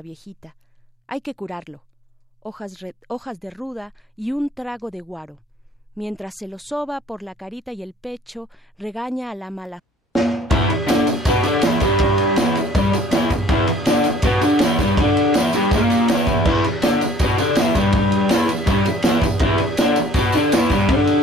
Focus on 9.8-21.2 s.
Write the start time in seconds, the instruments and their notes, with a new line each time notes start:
10.15 snare
10.51 overdriven electric guitar E2 E3, kick, ride, tambourine
10.70 overdriven electric guitar E2, ride
10.87 overdriven electric guitar D3 D4, snare, ride, tambourine
11.07 overdriven electric guitar E2, ride, tambourine
11.25 overdriven electric guitar B2 B3, kick, ride, tambourine
11.43 overdriven electric guitar D3 D4, ride, tambourine
11.62 overdriven electric guitar E2 E3, snare, ride, tambourine
11.80 overdriven electric guitar G2 G3, kick, ride, tambourine
11.99 kick, ride, tambourine
12.18 ride, tambourine
12.36 overdriven electric guitar E2 E3, snare, ride, tambourine
12.55 overdriven electric guitar E2, ride, tambourine
12.75 overdriven electric guitar G2 G3, kick, ride, tambourine
12.93 overdriven electric guitar E2, ride, tambourine
13.11 overdriven electric guitar E2 E3, snare, ride, tambourine
13.30 overdriven electric guitar E2, kick, ride, tambourine
13.49 overdriven electric guitar E2 E3, kick, ride, tambourine
13.67 overdriven electric guitar E2, ride, tambourine
13.85 overdriven electric guitar D3 D4, snare, ride, tambourine
14.04 overdriven electric guitar E2, ride, tambourine
14.22 overdriven electric guitar B2 B3, kick, ride, tambourine
14.41 overdriven electric guitar D3 D4, ride, tambourine
14.59 overdriven electric guitar E2, snare, ride, tambourine
14.63 overdriven electric guitar E3
14.79 overdriven electric guitar G2 G3, kick, ride, tambourine
14.97 overdriven electric guitar D3 D4, kick, ride, tambourine
15.17 ride, tambourine
15.34 overdriven electric guitar E2 E3, snare, ride, tambourine
15.53 overdriven electric guitar G2 G3, ride, tambourine
15.71 overdriven electric guitar A#2 A#3, kick, ride, tambourine
15.90 ride, tambourine
16.08 overdriven electric guitar E2 E3, snare, ride, tambourine
16.27 kick, ride, tambourine
16.45 overdriven electric guitar E2 E3, kick, crash, tambourine
16.64 overdriven electric guitar E2, ride, tambourine
16.82 overdriven electric guitar D3 D4, snare, ride, tambourine
17.01 overdriven electric guitar E2, ride, tambourine
17.19 overdriven electric guitar B2 B3, kick, ride, tambourine
17.38 overdriven electric guitar D3 D4, ride, tambourine
17.55 overdriven electric guitar E2 E3, snare, ride, tambourine
17.74 overdriven electric guitar G2 G3, kick, ride, tambourine
17.92 kick, ride, tambourine
18.12 ride, tambourine
18.29 overdriven electric guitar E2 E3, snare, ride, tambourine
18.49 overdriven electric guitar E2, ride, tambourine
18.66 overdriven electric guitar G2 G3, kick, ride, tambourine
18.85 overdriven electric guitar E2, ride, tambourine
19.02 overdriven electric guitar E2 E3, snare, ride, tambourine
19.21 overdriven electric guitar E2, kick, ride, tambourine
19.39 overdriven electric guitar E2 E3, kick, ride, tambourine
19.58 overdriven electric guitar E2, ride, tambourine
19.77 overdriven electric guitar D3 D4, snare, ride, tambourine
19.96 overdriven electric guitar E2, ride, tambourine
20.14 overdriven electric guitar B2 B3, kick, ride, tambourine
20.32 overdriven electric guitar D3 D4, ride, tambourine
20.52 overdriven electric guitar E2 E3, snare, ride, tambourine
20.70 overdriven electric guitar G2 G3, kick, ride, tambourine
20.89 overdriven electric guitar D3 D4, kick, ride, tambourine
21.07 ride, tambourine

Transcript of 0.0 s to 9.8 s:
viejita. Hay que curarlo. Hojas, hojas de ruda y un trago de guaro. Mientras se lo soba por la carita y el pecho, regaña a la mala